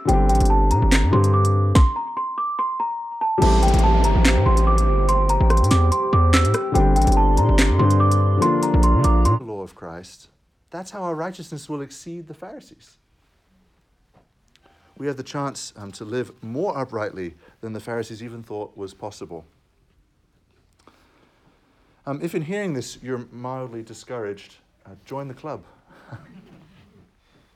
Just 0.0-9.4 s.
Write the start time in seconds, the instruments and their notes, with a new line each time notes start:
0.05 808-style bass G1, felt piano D3 G3 C4, celesta G5, closed hi-hat
0.11 felt piano D4 G4
0.29 808-style bass A1, celesta G5, closed hi-hat
0.35 closed hi-hat
0.40 808-style bass G1, closed hi-hat
0.45 closed hi-hat
0.50 celesta A5
0.71 808-style bass A#2, celesta A#5, closed hi-hat
0.82 808-style bass G1
0.92 snare, clap, closed hi-hat
1.03 808-style bass G2
1.11 808-style bass G2, felt piano D3 G3 C4 D4, celesta C6
1.15 felt piano G4
1.24 closed hi-hat
1.34 celesta D6
1.45 closed hi-hat
1.75 celesta C6, kick, snare
1.96 celesta A#5
2.17 celesta C6
2.38 celesta D6
2.59 celesta C6
2.80 celesta A#5
3.21 celesta A5
3.38 808-style bass A1, felt piano G3 A3 C4, analog synth pad G4 G5, celesta A5, crash
3.42 felt piano E4 G4, analog synth pad C5, closed hi-hat, downlifter
3.63 celesta G5, closed hi-hat
3.68 closed hi-hat
3.74 808-style bass A1, closed hi-hat
3.79 closed hi-hat
3.84 celesta A5
4.04 808-style bass G1, celesta A#5, closed hi-hat
4.15 808-style bass A1
4.25 snare, clap, closed hi-hat
4.36 808-style bass A2
4.46 808-style bass A1, celesta C6
4.57 closed hi-hat
4.67 celesta D6
4.78 closed hi-hat
4.88 808-style bass G1
5.09 celesta C6, closed hi-hat
5.29 celesta A#5, closed hi-hat
5.40 808-style bass A1
5.50 celesta C6, cross-stick, closed hi-hat
5.57 closed hi-hat
5.61 808-style bass A2, closed hi-hat
5.71 808-style bass E2, celesta D6, snare, closed hi-hat
5.92 celesta C6, closed hi-hat
6.13 808-style bass E2, celesta D6
6.34 celesta E6, snare, clap
6.45 808-style bass A2, closed hi-hat
6.54 cross-stick, closed hi-hat
6.72 808-style bass G1, felt piano D3 G3 C4, analog synth pad D5 C6, celesta G5, closed hi-hat
6.78 felt piano D4 G4
6.96 808-style bass A1, celesta G5, closed hi-hat
7.02 closed hi-hat
7.07 808-style bass G1, closed hi-hat
7.12 closed hi-hat
7.17 celesta A5
7.37 808-style bass A#2, celesta A#5, closed hi-hat
7.49 808-style bass G1
7.59 snare, clap, closed hi-hat
7.70 808-style bass G2
7.78 808-style bass G2, felt piano D3 G3 C4 D4, celesta C6
7.82 felt piano G4
7.91 closed hi-hat
8.00 celesta D6
8.11 closed hi-hat
8.37 felt piano D3 F3
8.41 felt piano A#3 D4 F4, analog synth pad F4 A#5, celesta C6, closed hi-hat
8.63 celesta A#5, closed hi-hat
8.74 808-style bass A#1
8.83 celesta C6, closed hi-hat
8.95 808-style bass D3
9.04 808-style bass A#1, celesta D6, closed hi-hat
9.25 808-style bass A#2, celesta C6, closed hi-hat